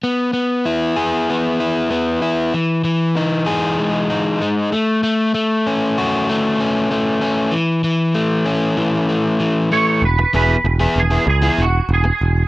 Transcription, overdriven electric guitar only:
\new Staff \with { instrumentName = "Overdriven electric guitar" } { \time 4/4 \key e \major \tempo 4 = 96 b8 b8 e'8 gis'8 b8 e'8 b8 e'8 | e8 e8 dis'8 gis'8 gis8 dis'8 gis8 a8 | a8 a8 cis'8 fis'8 a8 cis'8 a8 cis'8 | e8 e8 a8 cis'8 e8 a8 e8 a8 |
r8 <e b e' gis'>16 r8 <e b e' gis'>16 r16 <e b e' gis'>16 r16 <e b e' gis'>16 r4. | }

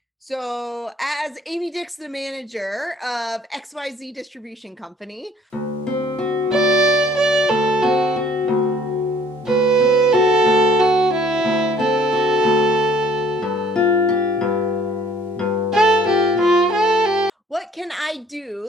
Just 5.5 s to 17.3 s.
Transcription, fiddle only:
\new Staff \with { instrumentName = "Fiddle" } { \time 12/8 \key d \mixolydian \tempo 4. = 61 r4. d''4 d''8 a'8 fis'8 r2 | b'4 a'4 fis'8 e'4 a'2~ a'8~ | a'8 r2. a'8 g'8 f'8 a'8 g'8 | }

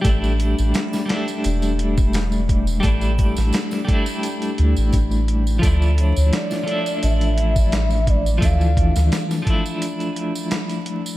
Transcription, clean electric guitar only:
\new Staff \with { instrumentName = "Clean electric guitar" } { \time 4/4 \key d \minor \tempo 4 = 86 <g a d' e'>4. <g a d' e'>2~ <g a d' e'>8 | <g a d' e'>4. <g a d' e'>2~ <g a d' e'>8 | <f a d' e'>4. <f a d' e'>2~ <f a d' e'>8 | <e f a d'>4. <f a d' e'>2~ <f a d' e'>8 | }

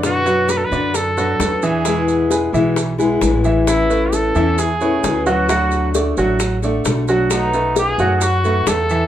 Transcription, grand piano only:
\new Staff \with { instrumentName = "Grand piano" } { \time 4/4 \key b \dorian \tempo 4 = 132 <d d''>8 <fis fis' b'>4 <d d' d''>4 <fis fis' b'>4 <e e' e''>8 | <e e' e''>4 <gis gis' b'>8 <e e' e''>4 <gis gis' b'>4 <e e' e''>8~ | <e e' e''>8 <a a' b'>4 <e e' e''>4 <a b' cis''>4 <fis fis' fis''>8 | <fis fis' fis''>4 <a a' d''>8 <fis fis' fis''>4 <a a' d''>4 <fis fis' fis''>8~ |
<fis fis' fis''>8 <a a' b'>4 <fis fis' fis''>4 <a a' b'>4 <e e' e''>8 | }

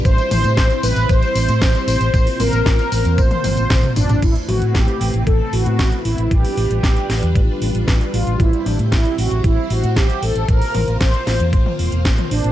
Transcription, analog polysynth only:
\new Staff \with { instrumentName = "Analog polysynth" } { \time 4/4 \key c \lydian \tempo 4 = 115 c''4. b'8 c''4. c''8~ | c''8 bes'4. c''4. d'8 | e'8 fis'8 g'4 a'8 fis'4 e'8 | g'2. r8 f'8 |
e'8 d'8 e'8 fis'8 e'8 fis'8 g'8 a'8 | bes'4 c''2 r8 d'8 | }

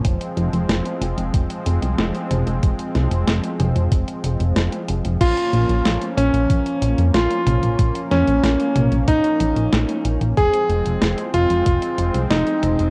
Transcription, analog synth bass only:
\new Staff \with { instrumentName = "Analog synth bass" } { \clef bass \time 4/4 \key bes \minor \tempo 4 = 93 f,,16 r16 f,,16 f,,16 f,,16 r16 f,,16 f,,16 f,,16 r16 f,,16 c,16 f,,16 r16 f,,16 f,,16 | f,,16 r16 c,16 f,,16 f,,16 r16 f,,16 f,,16 f,,16 r16 f,,16 f,,16 f,,16 r16 f,,16 f,,16 | bes,,16 r16 bes,,16 bes,,16 bes,,16 r16 bes,,16 bes,,16 bes,,16 r16 bes,,16 f,16 bes,,16 r16 bes,,16 bes,,16 | bes,,16 r16 f,16 bes,,16 bes,,16 r16 bes,,16 bes,,16 bes,,16 r16 bes,,16 bes,,16 bes,,16 r16 bes,,16 bes,,16 |
f,,16 r16 f,,16 f,,16 f,,16 r16 f,,16 f,,16 f,,16 r16 f,,16 c,16 f,,16 r16 f,,16 f,,16 | }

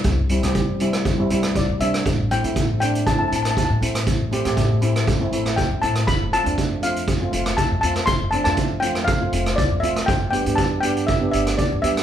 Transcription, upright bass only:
\new Staff \with { instrumentName = "Upright bass" } { \clef bass \time 4/4 \key a \minor \tempo 4 = 120 c,8. c4.~ c16 c,8 g,16 c16 c8 | a,,8. a,4.~ a,16 a,,8 e,16 a,16 a,8 | a,,8. a,4.~ a,16 a,,8 e,16 a,16 a,8 | f,,8. f,4.~ f,16 f,,8 c,16 f,16 f,8 |
f,,8. f,4.~ f,16 f,,8 c,16 f,16 f,,8 | g,,8. g,4.~ g,16 g,,8 d,16 g,16 g,8 | }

